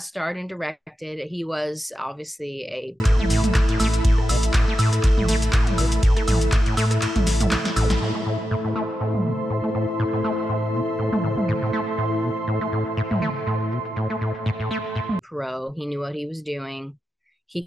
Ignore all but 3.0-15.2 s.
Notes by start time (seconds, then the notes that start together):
Already playing: A3 E4 A4 E5 B5
3.05 A2, kick, clap, closed hi-hat, ride, shaker
3.19 A1 A3, mid tom
3.30 A1 A2, open hi-hat, shaker
3.44 closed hi-hat, mid tom, shaker
3.54 A2, kick, cross-stick, clap, closed hi-hat, ride, shaker
3.69 A2, closed hi-hat
3.80 A1 A3, open hi-hat, high woodblock, shaker
3.94 closed hi-hat, shaker
4.05 A2, kick, closed hi-hat, ride, shaker
4.18 cross-stick
4.29 A1 B2, open hi-hat, high woodblock, shaker
4.43 closed hi-hat, shaker
4.54 A2, kick, clap, closed hi-hat, ride, shaker
4.68 A3
4.79 A2, open hi-hat, high woodblock, shaker
4.93 cross-stick, closed hi-hat, shaker
5.03 A2, kick, clap, closed hi-hat, ride, shaker
5.17 A1 A2, mid tom
5.28 A1 A3, open hi-hat, shaker
5.42 closed hi-hat, shaker
5.53 A2, kick, cross-stick, clap, closed hi-hat, ride, shaker
5.67 closed hi-hat, mid tom
5.78 A1 B2, open hi-hat, high woodblock, shaker
5.92 closed hi-hat, shaker
6.03 A2, kick, closed hi-hat, ride, shaker
6.17 A3, cross-stick, closed hi-hat
6.28 A1 A2, mid tom, open hi-hat, high woodblock, shaker
6.41 closed hi-hat, shaker
6.52 A2, kick, clap, closed hi-hat, ride, shaker
6.66 A2, closed hi-hat
6.77 A2 A3, open hi-hat, high woodblock, shaker
6.91 cross-stick, closed hi-hat, shaker
7.01 A2, clap, closed hi-hat, ride, shaker
7.16 A1, closed hi-hat, mid tom
7.27 A1, snare, open hi-hat, shaker
7.41 A2, closed hi-hat, mid tom, shaker
7.51 A1, snare, clap, closed hi-hat, ride, shaker
7.65 snare, closed hi-hat
7.76 A1 A2, open hi-hat, high woodblock, shaker
7.90 A1, snare, closed hi-hat, shaker
8.01 A2 A3 E4 A4 C5, closed hi-hat, shaker
8.15 A3
8.26 A2 C6, shaker
8.39 E5, closed hi-hat, shaker
8.51 A2, closed hi-hat, shaker
8.65 A2
8.76 A3, shaker
8.89 closed hi-hat, shaker
9.00 A2, closed hi-hat, shaker
9.14 mid tom
9.25 B2, shaker
9.39 closed hi-hat, shaker
9.50 A2, closed hi-hat, shaker
9.64 A3
9.75 A2, shaker
9.89 closed hi-hat, shaker
10.00 A2, closed hi-hat
10.13 A2
10.24 A3
10.38 closed hi-hat
10.49 A2, closed hi-hat
10.74 B2, shaker
10.88 closed hi-hat, shaker
10.99 A2, closed hi-hat
11.12 A3, mid tom
11.24 A2, shaker
11.37 closed hi-hat, mid tom, shaker
11.48 A2, closed hi-hat
11.62 A2, closed hi-hat
11.73 A3
11.87 closed hi-hat, shaker
11.98 A2, closed hi-hat
12.23 B2, shaker
12.36 closed hi-hat, shaker
12.48 A2, closed hi-hat, shaker
12.61 A3
12.72 A2, shaker
12.86 closed hi-hat, shaker
12.97 A2, closed hi-hat
13.11 A2, mid tom
13.22 A3, shaker
13.36 closed hi-hat, shaker
13.47 A2, closed hi-hat, shaker
13.60 closed hi-hat
13.71 B2, shaker
13.85 closed hi-hat, shaker
13.96 A2, closed hi-hat, shaker
14.10 A3, closed hi-hat
14.21 A2, shaker
14.35 closed hi-hat, shaker
14.46 A2, closed hi-hat, shaker
14.60 A2
14.71 A3, shaker
14.84 closed hi-hat, shaker
14.95 A2, closed hi-hat, shaker
15.09 mid tom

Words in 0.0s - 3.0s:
starred and directed. He was obviously a